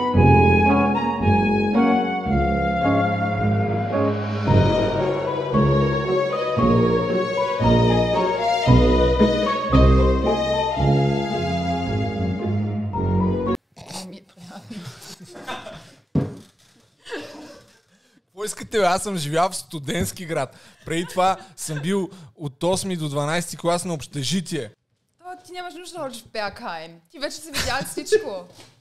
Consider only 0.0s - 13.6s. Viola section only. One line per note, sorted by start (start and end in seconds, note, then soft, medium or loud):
0.69 1.08 B3 medium
0.69 1.08 C#4 medium
1.75 2.15 A#3 medium
1.75 2.15 C#4 medium
2.84 3.24 C#4 medium
3.93 4.33 C#4 medium
5.01 5.40 F#3 medium
5.01 5.40 F#4 medium
6.06 6.45 F#3 medium
6.06 6.45 F#4 medium
7.12 7.51 F#3 medium
7.12 7.51 F#4 medium
8.15 8.54 F#3 medium
8.15 8.54 F#4 medium
9.20 9.59 G#3 medium
9.20 9.59 D#4 medium
10.26 10.66 A3 medium
10.26 10.66 F#4 medium
11.33 11.73 G#3 soft
11.33 11.73 F4 soft
12.40 12.80 G#3 medium
12.40 12.80 F4 soft
13.47 13.55 A#3 soft
13.47 13.55 F#4 soft